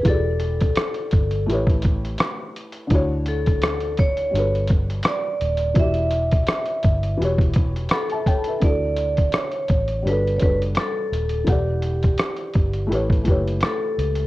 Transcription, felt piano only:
0.03 E3 E4 F#4
0.08 G4 D5
1.46 A3 E4 G4
1.52 B4 C#5
2.87 D3 D4
2.91 E4 F#4 C#5
4.31 G3 D4 F#4
4.37 A4 B4
5.74 E3 E4 F#4
5.80 G4 D5
7.17 E3 E4 F#4
7.22 G4 C#5
7.91 F#5 B5
8.12 E5 A5
8.28 C#5 G5
8.48 B4 E5
8.60 D3 D4 E4
8.65 F#4 A4
10.02 G3 D4 F#4
10.08 A4 B4
10.38 G3 D4 F#4
10.43 A4 C#5
11.44 E3 E4 F#5
11.50 G4 D5
12.87 A3 E4 G4
12.92 B4 C#5
13.23 A3 E4
13.27 G4 B4 C#5

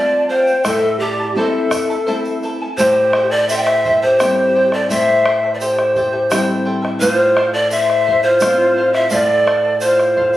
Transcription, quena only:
Already playing: A5
0.32 G5
0.67 E5
1.02 D5
1.37 D#5
1.51 E5
2.77 G4
3.31 A4
3.49 C5
3.56 E5
3.60 C5
4.01 A4
4.06 G4
4.71 A4
4.89 C5
5.54 B4
5.60 G4
6.99 F4
7.52 A4
7.72 C5
8.25 F4
8.93 C5
9.12 A4
9.82 F4

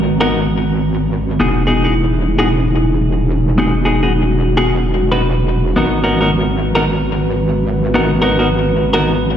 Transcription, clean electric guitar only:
0.21 B3 D#4 F#4 A#4
1.40 B3 D#4 F#4 G#4
1.67 B3 D#4 F#4 G#4
1.84 B3 D#4 F#4 G#4
2.39 B3 D#4 F#4 G#4
3.58 B3 D#4 F#4 G#4
3.85 B3 D#4 F#4 G#4
4.03 B3 D#4 F#4 G#4
4.57 B3 D#4 F#4 G#4
5.12 B3 D#4 F#4 B4
5.76 B3 D#4 F#4 A#4
6.04 B3 D#4 F#4 A#4
6.21 B3 D#4 F#4 A#4
6.75 B3 D#4 F#4 A#4
7.94 B3 D#4 F#4 A#4
8.22 B3 D#4 F#4 A#4
8.39 B3 D#4 F#4 A#4
8.93 B3 D#4 F#4 A#4

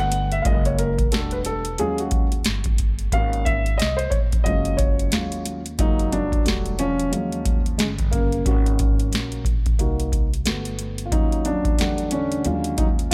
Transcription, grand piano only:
Already playing: A3 B3 F#4
0.00 F#5
0.32 E5
0.42 G#3 A#3 F4 D#5 F5
0.66 C#5
0.79 A#4
1.11 G3 A3 D4 F#4 A4
1.32 B4
1.46 A4
1.79 F#3 G#3 C#4 F4 G#4
2.00 F#4
3.13 A#3 C#4 F#4 F5
3.45 E5
3.78 D#5
3.97 C5
4.10 C#5
4.44 F#3 G#3 C#4 F4 D#5
4.77 C#5
5.12 F#3 G#3 C#4 F4
5.78 F#3 G#3 A#3 D#4 F4
6.12 F#3 D4
6.45 G3 A3 D4 F#4
6.79 F3 C#4
7.12 F#3 G#3 C#4 F4
7.78 C#3 G#3
8.11 C#3 A#3
8.45 A#3 C#4 F#4
9.79 A#3 D#4 F#4
10.45 A3 B3 F#4
11.06 F4
11.12 F#3 C#4 D#4 F4
11.46 F#3 D4
11.79 G3 A3 D4 F#5
12.12 D3 C#4
12.45 F#3 G#3 C#4 F4
12.78 F#3 D#4

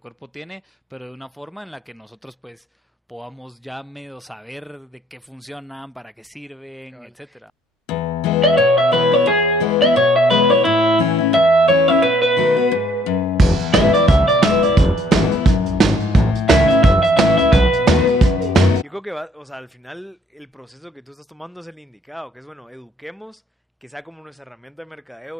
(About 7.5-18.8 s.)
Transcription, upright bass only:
13.40 E1
13.60 muted upright bass stroke
13.75 G#1
13.95 muted upright bass stroke
14.09 C#2
14.43 E1
14.63 B1
14.77 E1
14.98 muted upright bass stroke
15.12 G#1
15.46 A1
15.67 B1
15.81 G#1
16.01 muted upright bass stroke
16.15 A1
16.35 muted upright bass stroke
16.50 C#2
16.84 F#1
17.04 muted upright bass stroke
17.18 A1
17.39 C#2
17.53 B1
17.73 muted upright bass stroke
17.87 D#2
18.07 muted upright bass stroke
18.21 E2
18.41 F#2
18.56 F#2
18.76 muted upright bass stroke

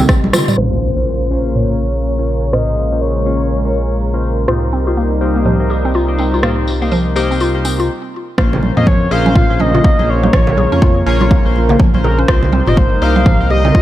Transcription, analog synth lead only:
0.58 C5
1.55 C#5
2.53 D#5
3.01 C#5
8.77 D#5
8.87 C#5
9.11 F5
9.60 D#5
10.09 C#5
12.04 A#4
12.19 C5
12.68 D#5
12.77 C5
13.02 F5
13.51 D#5

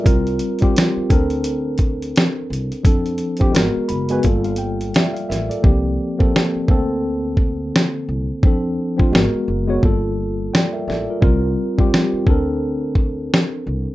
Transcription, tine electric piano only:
0.04 G3 C4 F4 A#4
0.61 G3 C4 F4 G4
1.10 C4 D4 A4 A#4
2.83 F3 C4 D4 A4
3.39 F3 C4 D4 G4
3.52 G#3 B3 F#4 A#4
3.88 B5
4.10 G#3 B3 F#4 B4 G#5
4.24 G3 A#3 F4 A4 F5
4.45 F5
4.58 G5
4.96 D5 E5 G5
5.13 F5
5.29 A#4 E5
5.50 A4 D5
5.62 F3 A#3 C4 G4
6.18 F3 A#3 C4 A4
6.68 D3 A#3 C4 A4
8.44 F3 C4 D4 A4
8.97 F3 C4 D4 F4
9.12 G#3 B3 F#4 A#4
9.67 G#3 B3 F#4 C#5
9.82 G3 A#3 F4 A4
10.53 D5 G5
10.73 A#4 E5
10.88 A4 D5 E5
11.10 F4 A#4
11.21 G3 C4 F4 A#4
11.78 G3 C4 F4 G4
12.28 C4 D4 A4 A#4

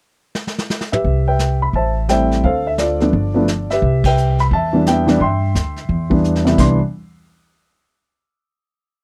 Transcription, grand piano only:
0.92 G4 B4 E5
1.28 B4 E5 G5
1.62 B5
1.76 C5 E5 A5
2.08 G3 A3 C4 E4 C5 E5 G5
2.44 A4 C5 F5
2.67 E5
2.78 F4 A4 D5
3.00 F3 A3 B3 D4
3.34 F3 A3 B3 D4
3.71 G4 B4 E5
4.06 B4 E5 G5
4.40 B5
4.53 E5 A5
4.73 E3 G3 B3 D4
4.87 B3 E5 G5
5.07 E3 G3 B3 D4
5.21 E5 G5 C6
6.10 E3 G3 B3 D4
6.45 C2 E3 G3 B3 E4
6.59 E3 G3 B3 D4 C6

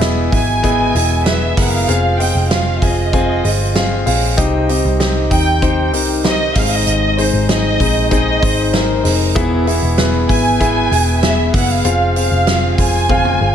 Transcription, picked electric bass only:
Already playing: E1
0.32 G#1
0.95 E1
1.57 F#1
1.88 F1
2.35 F1
2.82 F1
3.45 G1
4.07 A#1
4.38 C2
4.85 C2
5.31 D#2
5.93 C2
6.56 G#1
6.87 G#1
7.33 G#1
7.80 A#1
8.43 G#1
9.05 F1
9.36 E1
9.82 E1
10.29 G#1
10.91 E1
11.54 F#1
11.85 F1
12.31 F1
12.78 F1
13.41 G1

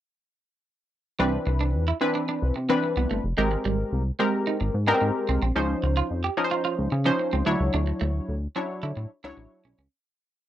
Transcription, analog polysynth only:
1.19 E3 C4 D4 B4
2.01 E3 C4 D4 B4
2.69 E3 C4 D4 B4
3.37 G#3 C4 G4 A#4
4.19 G#3 C4 G4 A#4
4.87 G#3 B3 G4 A#4
4.94 C4
5.55 F3 C#4 D#4 C5
6.37 F3 C#4 D#4 A#4
6.44 C5
7.05 F3 C#4 D#4 C5
7.46 F#3 D4 E4 C#5
8.56 F#3 D4 E4 C#5
9.24 F#3 D4 E4 C#5

